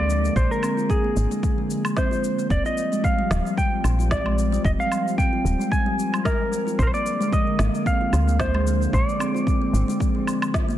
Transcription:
Already playing: D2 D3 G#3 A#3 D5
0.09 F3, cabasa
0.24 G#3, cabasa
0.36 A#1 C5, kick, cabasa
0.51 A#4, cabasa
0.63 C4, cabasa, low woodblock
0.77 F4, cabasa
0.90 G#4, kick, cabasa
1.04 A#3
1.17 G#1, cabasa
1.31 G#3, cabasa
1.43 F3, kick, cabasa
1.58 G#3
1.70 cabasa
1.85 cabasa, low woodblock
1.96 C4 C5, kick, snare, cabasa
2.11 F4, cabasa
2.24 cabasa
2.38 A#3, cabasa
2.50 F1 F3 G3 C4 D5, kick, cabasa
2.65 F4 D#5, cabasa
2.78 cabasa
2.92 G#3, cabasa
3.04 F5, kick, cabasa
3.19 G3
3.31 D1 F3, snare, cabasa
3.45 G3, cabasa
3.58 G5, kick, cabasa
3.84 A#1 C4, cabasa, low woodblock
3.99 F4, cabasa
4.11 D5, kick, snare, cabasa
4.26 G#3, low woodblock
4.38 cabasa
4.52 G3, cabasa
4.64 F1 F3 D#5, kick, cabasa
4.79 G3 F5, cabasa
4.92 cabasa, low woodblock
5.08 cabasa
5.18 C4 G5, kick, cabasa
5.33 F4
5.45 D1, cabasa
5.60 G#3, cabasa
5.72 G#5, kick, cabasa
5.86 G3
5.98 F3, cabasa
6.13 G3, cabasa, low woodblock
6.25 A#4, kick, snare, cabasa
6.52 C4, cabasa
6.67 F4, cabasa
6.78 A#1 D3 G#3 A#3 C5, kick, cabasa
6.83 A#4
6.87 C5
6.94 A#3 D5, cabasa
7.06 cabasa
7.21 G#3, cabasa
7.32 F3 D#5, kick, cabasa
7.47 G#3
7.59 G#1, snare, cabasa
7.75 cabasa
7.86 C4 F5, kick, cabasa
8.01 F4
8.13 D2, cabasa, low woodblock
8.28 A#3, cabasa
8.40 C5, kick, snare, cabasa
8.54 G#3, low woodblock
8.67 F3, cabasa
8.81 G#3, cabasa
8.93 A#1 C4 D5, kick, cabasa
9.09 cabasa
9.20 C4, cabasa, low woodblock
9.35 F4, cabasa
9.47 kick, cabasa
9.62 A#3
9.73 G#1, cabasa
9.88 G#3, cabasa
10.00 F3, kick, cabasa
10.15 G#3
10.27 cabasa, low woodblock
10.42 cabasa, low woodblock
10.54 F4, kick, snare, cabasa
10.69 A#3, cabasa

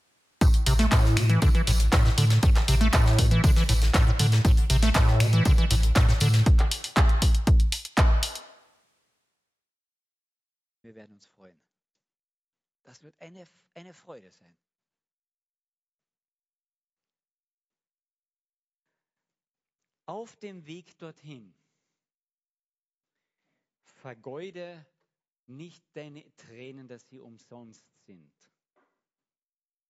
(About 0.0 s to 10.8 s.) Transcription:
0.41 A2, kick, closed hi-hat, tambourine
0.54 closed hi-hat
0.66 A1 C3, open hi-hat, tambourine
0.79 A3, snare, open hi-hat
0.91 A2, kick, snare, clap, closed hi-hat, tambourine
1.05 snare
1.17 A2 B2, finger snap, snare, open hi-hat, tambourine
1.29 E3, closed hi-hat
1.42 D3, kick, closed hi-hat, tambourine
1.55 E3, closed hi-hat
1.67 A1 A2, open hi-hat, tambourine
1.79 closed hi-hat
1.92 A2, kick, snare, clap, closed hi-hat, tambourine
2.05 A2, snare
2.18 A2 D3, open hi-hat, tambourine
2.30 snare, closed hi-hat
2.43 A2, kick, closed hi-hat, tambourine
2.55 snare, clap, closed hi-hat
2.68 A1 C3, open hi-hat, tambourine
2.81 A3, closed hi-hat
2.93 A2, kick, snare, clap, closed hi-hat, tambourine
3.06 snare
3.19 A2 B2, kick, open hi-hat, tambourine
3.31 E3, closed hi-hat
3.44 D3, kick, closed hi-hat, tambourine
3.56 E3, snare, closed hi-hat
3.69 A1 A2, open hi-hat, tambourine
3.82 snare, closed hi-hat
3.94 A2, kick, snare, clap, closed hi-hat, tambourine
4.07 A2
4.19 A2 D3, open hi-hat, tambourine
4.32 snare, closed hi-hat
4.45 A2, kick, closed hi-hat, tambourine
4.57 closed hi-hat
4.70 A1 C3, open hi-hat, tambourine
4.83 A3, snare, open hi-hat
4.94 A2, kick, snare, clap, closed hi-hat, tambourine
5.07 snare
5.20 A2 B2, finger snap, snare, open hi-hat, tambourine
5.33 E3, closed hi-hat
5.45 D3, kick, closed hi-hat, tambourine
5.58 E3, closed hi-hat
5.70 A1 A2, open hi-hat, tambourine
5.83 closed hi-hat
5.95 A2, kick, snare, clap, closed hi-hat, tambourine
6.08 A2, snare
6.20 A2 D3, open hi-hat, tambourine
6.34 snare, closed hi-hat
6.46 kick, closed hi-hat
6.59 clap, closed hi-hat
6.71 open hi-hat
6.84 open hi-hat
6.97 kick, clap, closed hi-hat
7.09 closed hi-hat
7.22 kick, open hi-hat
7.35 closed hi-hat
7.47 kick, closed hi-hat
7.60 closed hi-hat
7.72 open hi-hat
7.85 closed hi-hat
7.98 kick, clap, closed hi-hat
8.23 open hi-hat
8.35 closed hi-hat

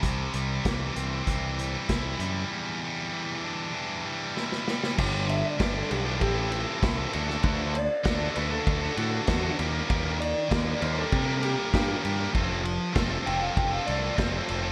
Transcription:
Already playing: E3 G3 E4
0.03 C2 C3, kick, closed hi-hat
0.33 C2 G3, closed hi-hat
0.64 C2 E3, kick, snare, closed hi-hat
0.95 C2 C4, closed hi-hat
1.25 C2 E3, kick, closed hi-hat
1.58 G3, closed hi-hat
1.89 C2 E4, kick, snare, closed hi-hat
2.19 F#2 G3, closed hi-hat
2.50 E2
2.82 G3
3.13 E3
3.44 D4
3.74 E3
4.05 G3
4.36 E4, snare
4.52 snare
4.66 G3, snare
4.84 snare
4.96 G1 G2 D3 G3 B3 D4 G4, kick, crash
5.27 E5, muted distorted electric guitar stroke, ride
5.46 D5
5.57 G1 G2 D3 G3 B3 D4 G4 B4, kick, snare, ride
5.74 G3 B3 D4 G4 A4
5.89 B1 G3 B3 D4 G4, ride
6.05 G3 B3 D4 E4 G4
6.20 A1 A2 E3 C4 E4 G4 A4, kick, ride
6.35 C4 E4 A4
6.50 E3 C4 E4 A4, ride
6.82 C2 A2 E3 C4 E4 A4, kick, snare, ride
6.97 C4 E4 A4
7.12 D2 D3 D4 F#4 A4, ride
7.27 D4 F#4 A4, snare
7.43 D2 D3 D4 F#4 A4, kick, ride
7.74 D5, muted distorted electric guitar stroke, ride
8.04 D2 D3 D4 F#4 A4, kick, snare, ride
8.20 D4 F#4 A4
8.35 D2 D3 D4 F#4 A4 B4, ride
8.51 D4 F#4 A4
8.67 D2, kick, ride
8.81 D4 F#4 A4
8.96 A2 D3 D4 F#4 A4, ride
9.27 E2 D3 D4 F#4 A4, kick, snare, ride
9.43 D4 F#4 A4
9.58 D#2 D#3 G3 A#3 G4 A#4, ride
9.73 G3 G4 A#4
9.89 D#2 D#3 G3 A#3 G4 A#4, kick, ride
10.19 D5, muted distorted electric guitar stroke, ride
10.49 D#2 D#3 G3 A#3 G4 A#4, kick, snare, ride
10.63 G3 G4 A#4
10.79 D#2 G3 A#3 G4 A#4 C5, ride
10.94 G3 G4 A4 A#4
11.12 C3, kick, ride
11.25 G3 G4 A#4
11.39 G3 A#3 G4 A#4, ride
11.71 G2 D#3 G3 A#3 G4 A#4, kick, snare, ride
11.87 G3 G4 A#4
12.01 G2 G3 A#3 G4 A#4, ride
12.16 G3 G4 A#4
12.33 F1 F3 A3 C4 F4 A4, kick, ride
12.64 muted distorted electric guitar stroke, ride
12.94 F1 F3 A3 C4 F4 A4, kick, snare, ride
13.10 C4 F4 A4
13.25 F1 A3 C4 F4 A4 G5, ride
13.40 C4 F4 A4 F5
13.57 F1 G5, kick, ride
13.71 C4 F4 A4 F5
13.85 C2 A3 C4 F4 A4 D5, ride
14.15 F1 F3 A3 C4 F4 A4 C5, kick, ride
14.19 snare
14.31 C4 F4 A4
14.47 F1 A3 C4 F4 A4, ride
14.62 C4 F4 A4

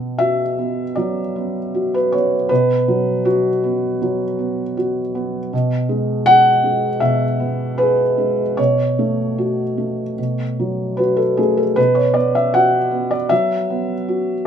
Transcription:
Already playing: B2 B3
0.18 F#4 E5
0.59 B3
0.95 F#3 D5
1.36 B3
1.74 F#4
1.94 B4
2.12 B3 C#5
2.49 B2 B4
2.88 F#3
3.25 F#4
3.64 B3
4.02 F#3
4.39 B3
4.77 F#4
5.15 B3
5.53 B2
5.89 G#3
6.26 G#4 F#5
6.64 G#3
7.00 B2 E5
7.40 B3
7.78 G#4 B4
8.18 G#3
8.57 B2 C#5
8.99 A3
9.38 F#4
9.78 A3
10.18 B2
10.59 F#3
10.97 F#4 B4
11.17 A4
11.37 A3 G#4
11.57 A4
11.76 B2 B4
11.95 C#5
12.14 B3 D5
12.35 E5
12.54 F#4 F#5
12.91 B3
13.11 D5
13.29 F#3 E5
13.70 B3
14.08 F#4

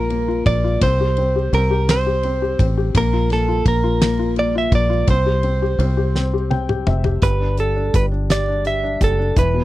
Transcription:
Already playing: A#1 A#3 F4 A#4
0.10 A#3, ride
0.28 F4
0.46 A#1 A#3 D5, kick, ride
0.64 F4
0.81 C2 C4 C5, kick, ride
1.01 G4
1.17 C4, ride
1.36 G4
1.53 C2 C4 A#4, ride
1.71 G4
1.89 C4 C5, snare, ride
2.07 G4
2.23 C4, ride
2.42 G4
2.59 A1 C4, kick, ride
2.78 G4
2.95 A#1 A#3 A#4, kick, ride
3.13 F4
3.30 A#3 A4, snare, ride
3.48 F4
3.65 A#1 A#3 A#4, kick, ride
3.84 F4
4.01 A#3, snare, ride
4.19 F4
4.36 A#3 D5, ride
4.55 F4 E5
4.72 A#1 A#3 D5, kick, ride
4.90 F4
5.07 C2 C4 C5, kick, ride
5.26 G4
5.43 C4, ride
5.62 G4
5.79 C2 C4, ride
5.97 G4
6.16 C4, snare
6.34 G4
6.50 C4 G5, high tom
6.69 G4, mid tom
6.87 F1 C4 E5, mid tom
7.04 G4, floor tom
7.22 G1 G3 B4, kick, closed hi-hat
7.40 D4
7.57 G3 A4, closed hi-hat
7.76 D4
7.94 G1 G3 B4, kick, closed hi-hat
8.12 D4
8.30 G3 D5, snare, closed hi-hat
8.48 D4
8.65 G3 E5, closed hi-hat
8.83 D4
9.01 F#1 G3 A4, kick, closed hi-hat
9.19 D4
9.36 E1 E3 B4, kick, closed hi-hat
9.54 B2

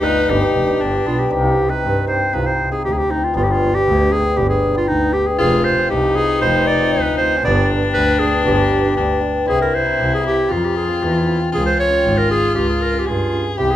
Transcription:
Already playing: D#4
0.03 B3 D4 F4 B4
0.28 G1 B3 D4 G4
0.55 F1
0.66 B3 D4 G4
0.81 G1 D4
1.06 B1 B3 D4 F4 G4
1.19 G4
1.30 C2 C4 D#4 G4
1.68 C4 D#4 G4 B4
1.83 G2
2.07 C4 D#4 G4 C5
2.33 C2 C4 D#4 F4 B4
2.46 C5
2.71 C4 D#4 G4 G#4
2.85 D2 G4
2.93 G#4
2.98 G4
3.09 C4 D#4 G4
3.24 F4
3.34 G1 B3 D4 F4 G4
3.43 G4
3.51 F4
3.73 B3 D4 G4
3.87 D2
4.10 B3 D4 G4 G#4
4.36 G1 B3 D4 G4
4.49 G#4
4.74 B3 D4 F4 G4
4.88 D2 D#4
5.13 B3 D4 G4
5.26 G#4
5.39 F1 C4 F4 G#4
5.64 C5
5.77 C4 F4 G#4
5.90 C2 D#4 G4
6.14 C4 F4 G#4 B4
6.40 F1 C4 F4 B4 C5
6.67 D5
6.80 C4 F4 G#4
6.92 D2 B4
7.17 C4 F4 G4 C5
7.37 C#4
7.44 G1 B3 D4 G4 D5
7.82 B3 D4 G4
7.93 D2 B4
8.19 B3 D4 G4 G#4
8.45 G1 B3 D4 G4
8.53 G#4
8.58 G4
8.85 B3 D4 G4
8.96 D2 D4
9.20 B3 D4 G4
9.46 C2 C4 E4 G4 G#4
9.62 A#4
9.75 C5
9.85 C4 E4 A#4
9.99 C2
10.14 G#4
10.23 C4 E4 G4 A#4
10.49 F2 C4 F4 G#4
10.65 G4
10.77 G#4
10.88 C4 F4 G#4
11.01 E2 E4
11.26 C4 F4 G#4
11.52 C#2 C#4 F4 G#4
11.66 C5
11.80 C#5
11.89 C#4 F4 G4
12.04 G#1
12.18 A#4
12.28 C#4 F4 G#4
12.55 C#2 C#4 F4 G4 G#4
12.69 G#4
12.81 A#4
12.93 C#4 F4 G#4
12.99 G4
13.06 G2 F4 G#4
13.32 C#4 F4 G#4
13.57 C2 C4 E4 G4
13.71 G#4

